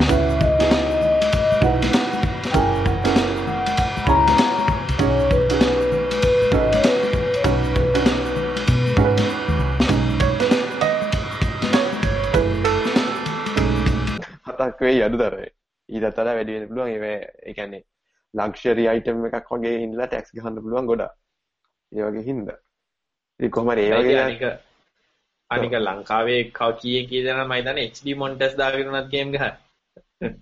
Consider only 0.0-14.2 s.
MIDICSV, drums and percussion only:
0, 0, Header, 1, 2, 480
1, 0, Start_track
1, 0, Key_signature, 5, "major"
1, 0, Tempo, 612245
1, 75, Time_signature, 4, 2, 24, 8
1, 11115, End_track
2, 0, Start_track
2, 0, Title_t, "Drums"
2, 2, Note_on_c, 9, 38, 82
2, 73, Note_on_c, 9, 36, 105
2, 73, Note_on_c, 9, 51, 68
2, 77, Note_on_c, 9, 82, 70
2, 80, Note_off_c, 9, 38, 0
2, 152, Note_off_c, 9, 36, 0
2, 152, Note_off_c, 9, 51, 0
2, 156, Note_off_c, 9, 82, 0
2, 232, Note_on_c, 9, 82, 40
2, 310, Note_off_c, 9, 82, 0
2, 320, Note_on_c, 9, 36, 83
2, 320, Note_on_c, 9, 64, 60
2, 320, Note_on_c, 9, 82, 43
2, 398, Note_off_c, 9, 36, 0
2, 398, Note_off_c, 9, 64, 0
2, 398, Note_off_c, 9, 82, 0
2, 470, Note_on_c, 9, 51, 59
2, 471, Note_on_c, 9, 82, 52
2, 475, Note_on_c, 9, 38, 39
2, 549, Note_off_c, 9, 51, 0
2, 549, Note_off_c, 9, 82, 0
2, 553, Note_off_c, 9, 38, 0
2, 556, Note_on_c, 9, 82, 63
2, 558, Note_on_c, 9, 44, 49
2, 558, Note_on_c, 9, 51, 66
2, 559, Note_on_c, 9, 38, 101
2, 634, Note_off_c, 9, 82, 0
2, 636, Note_off_c, 9, 44, 0
2, 636, Note_off_c, 9, 51, 0
2, 637, Note_off_c, 9, 38, 0
2, 709, Note_on_c, 9, 82, 42
2, 787, Note_off_c, 9, 82, 0
2, 795, Note_on_c, 9, 63, 39
2, 795, Note_on_c, 9, 64, 54
2, 795, Note_on_c, 9, 82, 35
2, 874, Note_off_c, 9, 63, 0
2, 874, Note_off_c, 9, 64, 0
2, 874, Note_off_c, 9, 82, 0
2, 953, Note_on_c, 9, 51, 60
2, 954, Note_on_c, 9, 63, 62
2, 954, Note_on_c, 9, 82, 41
2, 1032, Note_off_c, 9, 51, 0
2, 1032, Note_off_c, 9, 63, 0
2, 1032, Note_off_c, 9, 82, 0
2, 1039, Note_on_c, 9, 51, 73
2, 1040, Note_on_c, 9, 82, 71
2, 1045, Note_on_c, 9, 36, 77
2, 1117, Note_off_c, 9, 51, 0
2, 1119, Note_off_c, 9, 82, 0
2, 1123, Note_off_c, 9, 36, 0
2, 1191, Note_on_c, 9, 63, 48
2, 1191, Note_on_c, 9, 82, 45
2, 1268, Note_on_c, 9, 36, 87
2, 1270, Note_off_c, 9, 63, 0
2, 1270, Note_off_c, 9, 82, 0
2, 1280, Note_on_c, 9, 82, 41
2, 1347, Note_off_c, 9, 36, 0
2, 1358, Note_off_c, 9, 82, 0
2, 1429, Note_on_c, 9, 51, 67
2, 1431, Note_on_c, 9, 38, 34
2, 1438, Note_on_c, 9, 63, 68
2, 1438, Note_on_c, 9, 82, 47
2, 1508, Note_off_c, 9, 51, 0
2, 1510, Note_off_c, 9, 38, 0
2, 1514, Note_on_c, 9, 44, 67
2, 1514, Note_on_c, 9, 51, 85
2, 1517, Note_off_c, 9, 63, 0
2, 1517, Note_off_c, 9, 82, 0
2, 1522, Note_on_c, 9, 38, 111
2, 1522, Note_on_c, 9, 82, 61
2, 1593, Note_off_c, 9, 44, 0
2, 1593, Note_off_c, 9, 51, 0
2, 1600, Note_off_c, 9, 38, 0
2, 1601, Note_off_c, 9, 82, 0
2, 1672, Note_on_c, 9, 63, 62
2, 1672, Note_on_c, 9, 82, 42
2, 1750, Note_on_c, 9, 36, 87
2, 1751, Note_off_c, 9, 63, 0
2, 1751, Note_off_c, 9, 82, 0
2, 1756, Note_on_c, 9, 64, 46
2, 1756, Note_on_c, 9, 82, 35
2, 1829, Note_off_c, 9, 36, 0
2, 1834, Note_off_c, 9, 64, 0
2, 1834, Note_off_c, 9, 82, 0
2, 1908, Note_on_c, 9, 51, 44
2, 1916, Note_on_c, 9, 82, 42
2, 1921, Note_on_c, 9, 38, 32
2, 1987, Note_off_c, 9, 51, 0
2, 1993, Note_on_c, 9, 36, 112
2, 1993, Note_on_c, 9, 51, 69
2, 1995, Note_off_c, 9, 82, 0
2, 1999, Note_off_c, 9, 38, 0
2, 2001, Note_on_c, 9, 82, 70
2, 2071, Note_off_c, 9, 51, 0
2, 2072, Note_off_c, 9, 36, 0
2, 2079, Note_off_c, 9, 82, 0
2, 2156, Note_on_c, 9, 82, 44
2, 2234, Note_off_c, 9, 82, 0
2, 2240, Note_on_c, 9, 36, 81
2, 2243, Note_on_c, 9, 64, 61
2, 2243, Note_on_c, 9, 82, 45
2, 2319, Note_off_c, 9, 36, 0
2, 2322, Note_off_c, 9, 64, 0
2, 2322, Note_off_c, 9, 82, 0
2, 2390, Note_on_c, 9, 51, 62
2, 2394, Note_on_c, 9, 38, 39
2, 2394, Note_on_c, 9, 82, 50
2, 2468, Note_off_c, 9, 51, 0
2, 2472, Note_off_c, 9, 38, 0
2, 2473, Note_off_c, 9, 82, 0
2, 2477, Note_on_c, 9, 38, 98
2, 2477, Note_on_c, 9, 44, 46
2, 2477, Note_on_c, 9, 51, 67
2, 2485, Note_on_c, 9, 82, 66
2, 2555, Note_off_c, 9, 44, 0
2, 2555, Note_off_c, 9, 51, 0
2, 2556, Note_off_c, 9, 38, 0
2, 2563, Note_off_c, 9, 82, 0
2, 2636, Note_on_c, 9, 82, 49
2, 2715, Note_off_c, 9, 82, 0
2, 2721, Note_on_c, 9, 63, 42
2, 2721, Note_on_c, 9, 64, 52
2, 2721, Note_on_c, 9, 82, 40
2, 2800, Note_off_c, 9, 63, 0
2, 2800, Note_off_c, 9, 64, 0
2, 2800, Note_off_c, 9, 82, 0
2, 2872, Note_on_c, 9, 51, 56
2, 2878, Note_on_c, 9, 63, 59
2, 2878, Note_on_c, 9, 82, 44
2, 2950, Note_off_c, 9, 51, 0
2, 2957, Note_off_c, 9, 63, 0
2, 2957, Note_off_c, 9, 82, 0
2, 2958, Note_on_c, 9, 51, 77
2, 2962, Note_on_c, 9, 82, 65
2, 2966, Note_on_c, 9, 36, 74
2, 3036, Note_off_c, 9, 51, 0
2, 3040, Note_off_c, 9, 82, 0
2, 3044, Note_off_c, 9, 36, 0
2, 3111, Note_on_c, 9, 63, 45
2, 3111, Note_on_c, 9, 82, 45
2, 3189, Note_off_c, 9, 63, 0
2, 3189, Note_off_c, 9, 82, 0
2, 3189, Note_on_c, 9, 36, 93
2, 3203, Note_on_c, 9, 82, 44
2, 3267, Note_off_c, 9, 36, 0
2, 3282, Note_off_c, 9, 82, 0
2, 3351, Note_on_c, 9, 51, 62
2, 3353, Note_on_c, 9, 38, 37
2, 3359, Note_on_c, 9, 63, 74
2, 3359, Note_on_c, 9, 82, 50
2, 3429, Note_off_c, 9, 51, 0
2, 3431, Note_off_c, 9, 38, 0
2, 3435, Note_on_c, 9, 44, 58
2, 3435, Note_on_c, 9, 51, 84
2, 3437, Note_off_c, 9, 63, 0
2, 3437, Note_off_c, 9, 82, 0
2, 3438, Note_on_c, 9, 82, 64
2, 3443, Note_on_c, 9, 38, 113
2, 3514, Note_off_c, 9, 44, 0
2, 3514, Note_off_c, 9, 51, 0
2, 3516, Note_off_c, 9, 82, 0
2, 3521, Note_off_c, 9, 38, 0
2, 3594, Note_on_c, 9, 63, 65
2, 3594, Note_on_c, 9, 82, 43
2, 3670, Note_on_c, 9, 36, 91
2, 3672, Note_off_c, 9, 63, 0
2, 3672, Note_off_c, 9, 82, 0
2, 3675, Note_on_c, 9, 64, 50
2, 3675, Note_on_c, 9, 82, 38
2, 3749, Note_off_c, 9, 36, 0
2, 3754, Note_off_c, 9, 64, 0
2, 3754, Note_off_c, 9, 82, 0
2, 3830, Note_on_c, 9, 51, 43
2, 3838, Note_on_c, 9, 82, 41
2, 3909, Note_off_c, 9, 51, 0
2, 3913, Note_on_c, 9, 51, 62
2, 3914, Note_on_c, 9, 36, 105
2, 3917, Note_off_c, 9, 82, 0
2, 3924, Note_on_c, 9, 82, 62
2, 3991, Note_off_c, 9, 51, 0
2, 3992, Note_off_c, 9, 36, 0
2, 4003, Note_off_c, 9, 82, 0
2, 4073, Note_on_c, 9, 82, 40
2, 4152, Note_off_c, 9, 82, 0
2, 4161, Note_on_c, 9, 36, 74
2, 4165, Note_on_c, 9, 64, 55
2, 4165, Note_on_c, 9, 82, 41
2, 4239, Note_off_c, 9, 36, 0
2, 4243, Note_off_c, 9, 64, 0
2, 4243, Note_off_c, 9, 82, 0
2, 4309, Note_on_c, 9, 51, 62
2, 4314, Note_on_c, 9, 82, 52
2, 4387, Note_off_c, 9, 51, 0
2, 4393, Note_off_c, 9, 82, 0
2, 4396, Note_on_c, 9, 44, 47
2, 4396, Note_on_c, 9, 51, 64
2, 4397, Note_on_c, 9, 38, 105
2, 4401, Note_on_c, 9, 82, 70
2, 4475, Note_off_c, 9, 44, 0
2, 4475, Note_off_c, 9, 51, 0
2, 4476, Note_off_c, 9, 38, 0
2, 4479, Note_off_c, 9, 82, 0
2, 4552, Note_on_c, 9, 82, 41
2, 4631, Note_off_c, 9, 82, 0
2, 4640, Note_on_c, 9, 63, 41
2, 4640, Note_on_c, 9, 64, 55
2, 4640, Note_on_c, 9, 82, 43
2, 4719, Note_off_c, 9, 63, 0
2, 4719, Note_off_c, 9, 64, 0
2, 4719, Note_off_c, 9, 82, 0
2, 4791, Note_on_c, 9, 51, 57
2, 4793, Note_on_c, 9, 63, 59
2, 4793, Note_on_c, 9, 82, 44
2, 4869, Note_off_c, 9, 51, 0
2, 4872, Note_off_c, 9, 63, 0
2, 4872, Note_off_c, 9, 82, 0
2, 4879, Note_on_c, 9, 51, 80
2, 4879, Note_on_c, 9, 82, 66
2, 4886, Note_on_c, 9, 36, 76
2, 4957, Note_off_c, 9, 51, 0
2, 4957, Note_off_c, 9, 82, 0
2, 4965, Note_off_c, 9, 36, 0
2, 5032, Note_on_c, 9, 63, 43
2, 5032, Note_on_c, 9, 82, 45
2, 5110, Note_off_c, 9, 63, 0
2, 5110, Note_off_c, 9, 82, 0
2, 5110, Note_on_c, 9, 36, 94
2, 5123, Note_on_c, 9, 82, 39
2, 5188, Note_off_c, 9, 36, 0
2, 5201, Note_off_c, 9, 82, 0
2, 5272, Note_on_c, 9, 51, 64
2, 5282, Note_on_c, 9, 63, 70
2, 5282, Note_on_c, 9, 82, 50
2, 5350, Note_off_c, 9, 51, 0
2, 5359, Note_on_c, 9, 44, 66
2, 5359, Note_on_c, 9, 51, 94
2, 5361, Note_off_c, 9, 63, 0
2, 5361, Note_off_c, 9, 82, 0
2, 5365, Note_on_c, 9, 82, 64
2, 5366, Note_on_c, 9, 38, 117
2, 5437, Note_off_c, 9, 44, 0
2, 5437, Note_off_c, 9, 51, 0
2, 5444, Note_off_c, 9, 82, 0
2, 5445, Note_off_c, 9, 38, 0
2, 5513, Note_on_c, 9, 63, 59
2, 5513, Note_on_c, 9, 82, 45
2, 5591, Note_off_c, 9, 63, 0
2, 5591, Note_off_c, 9, 82, 0
2, 5593, Note_on_c, 9, 36, 78
2, 5596, Note_on_c, 9, 64, 48
2, 5596, Note_on_c, 9, 82, 36
2, 5671, Note_off_c, 9, 36, 0
2, 5674, Note_off_c, 9, 64, 0
2, 5674, Note_off_c, 9, 82, 0
2, 5753, Note_on_c, 9, 51, 42
2, 5756, Note_on_c, 9, 82, 44
2, 5831, Note_off_c, 9, 51, 0
2, 5834, Note_off_c, 9, 82, 0
2, 5836, Note_on_c, 9, 36, 105
2, 5836, Note_on_c, 9, 51, 68
2, 5840, Note_on_c, 9, 82, 70
2, 5914, Note_off_c, 9, 36, 0
2, 5914, Note_off_c, 9, 51, 0
2, 5918, Note_off_c, 9, 82, 0
2, 5991, Note_on_c, 9, 82, 42
2, 6069, Note_off_c, 9, 82, 0
2, 6080, Note_on_c, 9, 64, 59
2, 6080, Note_on_c, 9, 82, 41
2, 6083, Note_on_c, 9, 36, 83
2, 6159, Note_off_c, 9, 64, 0
2, 6159, Note_off_c, 9, 82, 0
2, 6161, Note_off_c, 9, 36, 0
2, 6232, Note_on_c, 9, 82, 51
2, 6233, Note_on_c, 9, 51, 64
2, 6311, Note_off_c, 9, 51, 0
2, 6311, Note_off_c, 9, 82, 0
2, 6318, Note_on_c, 9, 44, 50
2, 6318, Note_on_c, 9, 51, 70
2, 6318, Note_on_c, 9, 82, 64
2, 6319, Note_on_c, 9, 38, 101
2, 6396, Note_off_c, 9, 82, 0
2, 6397, Note_off_c, 9, 38, 0
2, 6397, Note_off_c, 9, 44, 0
2, 6397, Note_off_c, 9, 51, 0
2, 6472, Note_on_c, 9, 82, 43
2, 6551, Note_off_c, 9, 82, 0
2, 6556, Note_on_c, 9, 63, 39
2, 6556, Note_on_c, 9, 64, 54
2, 6556, Note_on_c, 9, 82, 42
2, 6634, Note_off_c, 9, 63, 0
2, 6634, Note_off_c, 9, 64, 0
2, 6634, Note_off_c, 9, 82, 0
2, 6712, Note_on_c, 9, 63, 59
2, 6712, Note_on_c, 9, 82, 40
2, 6715, Note_on_c, 9, 51, 51
2, 6790, Note_off_c, 9, 63, 0
2, 6790, Note_off_c, 9, 82, 0
2, 6794, Note_off_c, 9, 51, 0
2, 6801, Note_on_c, 9, 51, 75
2, 6801, Note_on_c, 9, 82, 66
2, 6808, Note_on_c, 9, 36, 71
2, 6879, Note_off_c, 9, 51, 0
2, 6879, Note_off_c, 9, 82, 0
2, 6886, Note_off_c, 9, 36, 0
2, 6953, Note_on_c, 9, 63, 45
2, 6953, Note_on_c, 9, 82, 46
2, 7031, Note_off_c, 9, 63, 0
2, 7031, Note_off_c, 9, 82, 0
2, 7031, Note_on_c, 9, 36, 105
2, 7042, Note_on_c, 9, 82, 42
2, 7109, Note_off_c, 9, 36, 0
2, 7120, Note_off_c, 9, 82, 0
2, 7193, Note_on_c, 9, 51, 65
2, 7195, Note_on_c, 9, 38, 32
2, 7201, Note_on_c, 9, 63, 76
2, 7201, Note_on_c, 9, 82, 50
2, 7271, Note_off_c, 9, 51, 0
2, 7273, Note_off_c, 9, 38, 0
2, 7279, Note_off_c, 9, 63, 0
2, 7279, Note_off_c, 9, 82, 0
2, 7286, Note_on_c, 9, 82, 55
2, 7364, Note_off_c, 9, 82, 0
2, 7439, Note_on_c, 9, 63, 61
2, 7439, Note_on_c, 9, 82, 44
2, 7518, Note_off_c, 9, 63, 0
2, 7518, Note_off_c, 9, 82, 0
2, 7521, Note_on_c, 9, 64, 46
2, 7521, Note_on_c, 9, 82, 37
2, 7599, Note_off_c, 9, 64, 0
2, 7599, Note_off_c, 9, 82, 0
2, 7683, Note_on_c, 9, 38, 79
2, 7684, Note_on_c, 9, 82, 41
2, 7755, Note_on_c, 9, 36, 99
2, 7755, Note_on_c, 9, 51, 68
2, 7762, Note_off_c, 9, 38, 0
2, 7763, Note_off_c, 9, 82, 0
2, 7765, Note_on_c, 9, 82, 65
2, 7833, Note_off_c, 9, 36, 0
2, 7833, Note_off_c, 9, 51, 0
2, 7844, Note_off_c, 9, 82, 0
2, 7916, Note_on_c, 9, 82, 41
2, 7995, Note_off_c, 9, 82, 0
2, 7996, Note_on_c, 9, 51, 62
2, 8002, Note_on_c, 9, 36, 80
2, 8007, Note_on_c, 9, 82, 38
2, 8074, Note_off_c, 9, 51, 0
2, 8081, Note_off_c, 9, 36, 0
2, 8086, Note_off_c, 9, 82, 0
2, 8152, Note_on_c, 9, 51, 43
2, 8156, Note_on_c, 9, 38, 36
2, 8157, Note_on_c, 9, 82, 47
2, 8231, Note_off_c, 9, 51, 0
2, 8235, Note_off_c, 9, 38, 0
2, 8236, Note_off_c, 9, 82, 0
2, 8240, Note_on_c, 9, 44, 51
2, 8240, Note_on_c, 9, 51, 63
2, 8241, Note_on_c, 9, 38, 93
2, 8242, Note_on_c, 9, 82, 69
2, 8319, Note_off_c, 9, 44, 0
2, 8319, Note_off_c, 9, 51, 0
2, 8320, Note_off_c, 9, 38, 0
2, 8321, Note_off_c, 9, 82, 0
2, 8396, Note_on_c, 9, 82, 41
2, 8474, Note_off_c, 9, 82, 0
2, 8475, Note_on_c, 9, 51, 53
2, 8482, Note_on_c, 9, 63, 40
2, 8482, Note_on_c, 9, 64, 52
2, 8482, Note_on_c, 9, 82, 39
2, 8554, Note_off_c, 9, 51, 0
2, 8561, Note_off_c, 9, 63, 0
2, 8561, Note_off_c, 9, 64, 0
2, 8561, Note_off_c, 9, 82, 0
2, 8637, Note_on_c, 9, 63, 62
2, 8637, Note_on_c, 9, 82, 42
2, 8715, Note_off_c, 9, 63, 0
2, 8715, Note_off_c, 9, 82, 0
2, 8720, Note_on_c, 9, 51, 77
2, 8723, Note_on_c, 9, 82, 68
2, 8727, Note_on_c, 9, 36, 71
2, 8798, Note_off_c, 9, 51, 0
2, 8801, Note_off_c, 9, 82, 0
2, 8805, Note_off_c, 9, 36, 0
2, 8872, Note_on_c, 9, 82, 46
2, 8950, Note_off_c, 9, 82, 0
2, 8950, Note_on_c, 9, 36, 96
2, 8956, Note_on_c, 9, 51, 49
2, 8961, Note_on_c, 9, 82, 43
2, 9028, Note_off_c, 9, 36, 0
2, 9035, Note_off_c, 9, 51, 0
2, 9040, Note_off_c, 9, 82, 0
2, 9110, Note_on_c, 9, 51, 47
2, 9112, Note_on_c, 9, 38, 36
2, 9119, Note_on_c, 9, 63, 73
2, 9119, Note_on_c, 9, 82, 47
2, 9188, Note_off_c, 9, 51, 0
2, 9190, Note_off_c, 9, 38, 0
2, 9196, Note_on_c, 9, 44, 59
2, 9196, Note_on_c, 9, 51, 84
2, 9197, Note_off_c, 9, 63, 0
2, 9197, Note_off_c, 9, 82, 0
2, 9201, Note_on_c, 9, 82, 57
2, 9203, Note_on_c, 9, 38, 100
2, 9274, Note_off_c, 9, 44, 0
2, 9274, Note_off_c, 9, 51, 0
2, 9280, Note_off_c, 9, 82, 0
2, 9282, Note_off_c, 9, 38, 0
2, 9350, Note_on_c, 9, 63, 62
2, 9350, Note_on_c, 9, 82, 41
2, 9428, Note_off_c, 9, 63, 0
2, 9428, Note_off_c, 9, 82, 0
2, 9430, Note_on_c, 9, 51, 58
2, 9430, Note_on_c, 9, 64, 49
2, 9430, Note_on_c, 9, 82, 36
2, 9431, Note_on_c, 9, 36, 85
2, 9508, Note_off_c, 9, 64, 0
2, 9508, Note_off_c, 9, 82, 0
2, 9509, Note_off_c, 9, 51, 0
2, 9510, Note_off_c, 9, 36, 0
2, 9592, Note_on_c, 9, 51, 29
2, 9593, Note_on_c, 9, 82, 41
2, 9670, Note_off_c, 9, 51, 0
2, 9671, Note_off_c, 9, 82, 0
2, 9675, Note_on_c, 9, 36, 104
2, 9677, Note_on_c, 9, 51, 61
2, 9680, Note_on_c, 9, 82, 69
2, 9753, Note_off_c, 9, 36, 0
2, 9755, Note_off_c, 9, 51, 0
2, 9758, Note_off_c, 9, 82, 0
2, 9830, Note_on_c, 9, 82, 38
2, 9909, Note_off_c, 9, 82, 0
2, 9917, Note_on_c, 9, 51, 67
2, 9921, Note_on_c, 9, 82, 39
2, 9995, Note_off_c, 9, 51, 0
2, 10000, Note_off_c, 9, 82, 0
2, 10071, Note_on_c, 9, 82, 50
2, 10077, Note_on_c, 9, 38, 41
2, 10150, Note_off_c, 9, 82, 0
2, 10155, Note_off_c, 9, 38, 0
2, 10158, Note_on_c, 9, 82, 66
2, 10160, Note_on_c, 9, 44, 47
2, 10160, Note_on_c, 9, 51, 65
2, 10161, Note_on_c, 9, 38, 108
2, 10236, Note_off_c, 9, 82, 0
2, 10238, Note_off_c, 9, 44, 0
2, 10238, Note_off_c, 9, 51, 0
2, 10239, Note_off_c, 9, 38, 0
2, 10312, Note_on_c, 9, 82, 45
2, 10391, Note_off_c, 9, 82, 0
2, 10394, Note_on_c, 9, 51, 54
2, 10396, Note_on_c, 9, 63, 37
2, 10396, Note_on_c, 9, 64, 56
2, 10396, Note_on_c, 9, 82, 37
2, 10473, Note_off_c, 9, 51, 0
2, 10474, Note_off_c, 9, 63, 0
2, 10474, Note_off_c, 9, 64, 0
2, 10474, Note_off_c, 9, 82, 0
2, 10554, Note_on_c, 9, 51, 41
2, 10555, Note_on_c, 9, 63, 59
2, 10555, Note_on_c, 9, 82, 44
2, 10633, Note_off_c, 9, 51, 0
2, 10634, Note_off_c, 9, 63, 0
2, 10634, Note_off_c, 9, 82, 0
2, 10638, Note_on_c, 9, 82, 69
2, 10640, Note_on_c, 9, 51, 77
2, 10646, Note_on_c, 9, 36, 79
2, 10716, Note_off_c, 9, 82, 0
2, 10719, Note_off_c, 9, 51, 0
2, 10725, Note_off_c, 9, 36, 0
2, 10789, Note_on_c, 9, 82, 48
2, 10867, Note_off_c, 9, 82, 0
2, 10869, Note_on_c, 9, 36, 93
2, 10877, Note_on_c, 9, 51, 54
2, 10881, Note_on_c, 9, 82, 44
2, 10948, Note_off_c, 9, 36, 0
2, 10955, Note_off_c, 9, 51, 0
2, 10960, Note_off_c, 9, 82, 0
2, 11031, Note_on_c, 9, 51, 47
2, 11038, Note_on_c, 9, 63, 65
2, 11038, Note_on_c, 9, 82, 50
2, 11109, Note_off_c, 9, 51, 0
2, 11115, Note_off_c, 9, 63, 0
2, 11115, Note_off_c, 9, 82, 0
2, 11115, End_track
0, 0, End_of_file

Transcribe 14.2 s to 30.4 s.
7ක් වෙයි අඩුතරේ. ඊටත් වඩා වැඩි වෙන්න පුළුවන්. ඒ කියන්නේ ලක්ෂරි අයිටම් එකක් වගේ ඉඳලා ටැක්ස් ගහන්න පුළුවන් ගොඩක්. ඒ වගේ හින්දා. ඉතින් කොහමද ඒ වගේ අනික ලංකාවේ කව කීයේ කී දෙනා මම හිතන්නේ HD මොනිටර්ස් දාගෙන උනත් ගේම් ගහන.